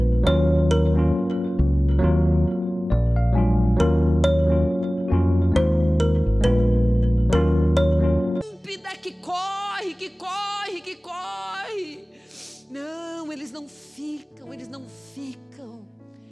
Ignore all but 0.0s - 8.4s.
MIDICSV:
0, 0, Header, 1, 4, 480
1, 0, Start_track
1, 0, Tempo, 882353
1, 139, Time_signature, 4, 2, 24, 8
1, 4578, End_track
2, 0, Start_track
2, 0, Title_t, "Kalimba"
2, 0, Program_c, 0, 108
2, 145, Note_on_c, 0, 73, 86
2, 360, Note_off_c, 0, 73, 0
2, 386, Note_on_c, 0, 70, 91
2, 742, Note_off_c, 0, 70, 0
2, 2067, Note_on_c, 0, 70, 85
2, 2282, Note_off_c, 0, 70, 0
2, 2306, Note_on_c, 0, 73, 89
2, 2662, Note_off_c, 0, 73, 0
2, 3025, Note_on_c, 0, 72, 81
2, 3240, Note_off_c, 0, 72, 0
2, 3264, Note_on_c, 0, 70, 72
2, 3480, Note_off_c, 0, 70, 0
2, 3502, Note_on_c, 0, 71, 82
2, 3719, Note_off_c, 0, 71, 0
2, 3986, Note_on_c, 0, 70, 91
2, 4201, Note_off_c, 0, 70, 0
2, 4225, Note_on_c, 0, 73, 85
2, 4578, Note_off_c, 0, 73, 0
2, 4578, End_track
3, 0, Start_track
3, 0, Title_t, "Tine electric piano"
3, 0, Program_c, 1, 4
3, 0, Control_c, 1, 64, 127
3, 0, Note_on_c, 1, 56, 65
3, 0, Note_on_c, 1, 59, 81
3, 0, Note_on_c, 1, 62, 74
3, 0, Note_on_c, 1, 65, 75
3, 55, Note_off_c, 1, 59, 0
3, 60, Note_off_c, 1, 62, 0
3, 64, Note_off_c, 1, 65, 0
3, 127, Note_on_c, 1, 54, 97
3, 136, Note_on_c, 1, 58, 91
3, 145, Note_on_c, 1, 61, 89
3, 146, Control_c, 1, 64, 0
3, 149, Note_off_c, 1, 56, 0
3, 154, Note_on_c, 1, 65, 111
3, 248, Control_c, 1, 64, 127
3, 400, Note_off_c, 1, 54, 0
3, 404, Note_off_c, 1, 58, 0
3, 409, Note_off_c, 1, 61, 0
3, 414, Note_off_c, 1, 65, 0
3, 510, Note_on_c, 1, 54, 66
3, 519, Note_on_c, 1, 58, 66
3, 527, Note_on_c, 1, 61, 65
3, 536, Note_on_c, 1, 65, 86
3, 1075, Note_off_c, 1, 54, 0
3, 1082, Note_on_c, 1, 54, 106
3, 1084, Note_off_c, 1, 58, 0
3, 1091, Note_on_c, 1, 58, 76
3, 1100, Note_on_c, 1, 60, 75
3, 1102, Note_off_c, 1, 61, 0
3, 1104, Note_off_c, 1, 65, 0
3, 1107, Control_c, 1, 64, 0
3, 1110, Note_on_c, 1, 65, 92
3, 1213, Control_c, 1, 64, 127
3, 1491, Note_off_c, 1, 54, 0
3, 1496, Note_off_c, 1, 58, 0
3, 1500, Note_off_c, 1, 60, 0
3, 1506, Note_off_c, 1, 65, 0
3, 1580, Note_on_c, 1, 74, 71
3, 1587, Control_c, 1, 64, 0
3, 1691, Control_c, 1, 64, 127
3, 1711, Note_off_c, 1, 74, 0
3, 1722, Note_on_c, 1, 77, 70
3, 1810, Note_on_c, 1, 54, 85
3, 1813, Note_off_c, 1, 77, 0
3, 1819, Note_on_c, 1, 56, 83
3, 1825, Note_on_c, 1, 80, 61
3, 1829, Note_on_c, 1, 62, 82
3, 1839, Note_on_c, 1, 65, 84
3, 2001, Note_off_c, 1, 54, 0
3, 2006, Note_off_c, 1, 56, 0
3, 2011, Note_off_c, 1, 62, 0
3, 2016, Note_off_c, 1, 65, 0
3, 2045, Note_off_c, 1, 80, 0
3, 2049, Note_on_c, 1, 54, 86
3, 2058, Note_on_c, 1, 58, 85
3, 2065, Control_c, 1, 64, 0
3, 2067, Note_on_c, 1, 61, 90
3, 2076, Note_on_c, 1, 65, 105
3, 2173, Control_c, 1, 64, 127
3, 2321, Note_off_c, 1, 54, 0
3, 2326, Note_off_c, 1, 58, 0
3, 2330, Note_off_c, 1, 61, 0
3, 2335, Note_off_c, 1, 65, 0
3, 2429, Note_on_c, 1, 54, 70
3, 2439, Note_on_c, 1, 58, 59
3, 2448, Note_on_c, 1, 61, 59
3, 2458, Note_on_c, 1, 65, 77
3, 2694, Note_off_c, 1, 54, 0
3, 2699, Note_off_c, 1, 58, 0
3, 2703, Note_off_c, 1, 61, 0
3, 2708, Note_off_c, 1, 65, 0
3, 2766, Note_on_c, 1, 66, 74
3, 2775, Note_on_c, 1, 58, 69
3, 2784, Note_on_c, 1, 61, 79
3, 2793, Note_on_c, 1, 65, 91
3, 3002, Note_on_c, 1, 56, 80
3, 3012, Note_on_c, 1, 60, 69
3, 3013, Note_off_c, 1, 66, 0
3, 3017, Note_off_c, 1, 58, 0
3, 3020, Note_on_c, 1, 63, 67
3, 3021, Note_off_c, 1, 61, 0
3, 3023, Note_off_c, 1, 65, 0
3, 3027, Control_c, 1, 64, 0
3, 3030, Note_on_c, 1, 65, 75
3, 3129, Control_c, 1, 64, 127
3, 3412, Note_off_c, 1, 56, 0
3, 3416, Note_off_c, 1, 60, 0
3, 3421, Note_off_c, 1, 63, 0
3, 3425, Note_off_c, 1, 65, 0
3, 3488, Note_on_c, 1, 56, 80
3, 3497, Note_on_c, 1, 59, 68
3, 3506, Control_c, 1, 64, 0
3, 3506, Note_on_c, 1, 62, 67
3, 3515, Note_on_c, 1, 65, 80
3, 3602, Control_c, 1, 64, 127
3, 3894, Note_off_c, 1, 56, 0
3, 3899, Note_off_c, 1, 59, 0
3, 3904, Note_off_c, 1, 62, 0
3, 3908, Note_off_c, 1, 65, 0
3, 3969, Note_on_c, 1, 54, 97
3, 3980, Note_on_c, 1, 58, 85
3, 3985, Control_c, 1, 64, 0
3, 3988, Note_on_c, 1, 61, 89
3, 3997, Note_on_c, 1, 65, 115
3, 4093, Control_c, 1, 64, 127
3, 4241, Note_off_c, 1, 54, 0
3, 4246, Note_off_c, 1, 58, 0
3, 4250, Note_off_c, 1, 61, 0
3, 4255, Note_off_c, 1, 65, 0
3, 4345, Note_on_c, 1, 54, 73
3, 4353, Note_on_c, 1, 58, 67
3, 4363, Note_on_c, 1, 61, 61
3, 4373, Note_on_c, 1, 65, 86
3, 4578, Note_off_c, 1, 54, 0
3, 4578, Note_off_c, 1, 58, 0
3, 4578, Note_off_c, 1, 61, 0
3, 4578, Note_off_c, 1, 65, 0
3, 4578, End_track
4, 0, Start_track
4, 0, Title_t, "Fingered electric bass"
4, 0, Program_c, 2, 33
4, 0, Note_on_c, 2, 34, 109
4, 120, Note_off_c, 2, 34, 0
4, 144, Note_on_c, 2, 39, 102
4, 600, Note_off_c, 2, 39, 0
4, 864, Note_on_c, 2, 37, 105
4, 1085, Note_off_c, 2, 37, 0
4, 1106, Note_on_c, 2, 39, 105
4, 1325, Note_off_c, 2, 39, 0
4, 1586, Note_on_c, 2, 34, 114
4, 2041, Note_off_c, 2, 34, 0
4, 2066, Note_on_c, 2, 39, 91
4, 2521, Note_off_c, 2, 39, 0
4, 2784, Note_on_c, 2, 41, 87
4, 3004, Note_off_c, 2, 41, 0
4, 3023, Note_on_c, 2, 39, 100
4, 3381, Note_off_c, 2, 39, 0
4, 3406, Note_on_c, 2, 32, 75
4, 3495, Note_off_c, 2, 32, 0
4, 3505, Note_on_c, 2, 34, 109
4, 3960, Note_off_c, 2, 34, 0
4, 3986, Note_on_c, 2, 39, 97
4, 4441, Note_off_c, 2, 39, 0
4, 4578, End_track
0, 0, End_of_file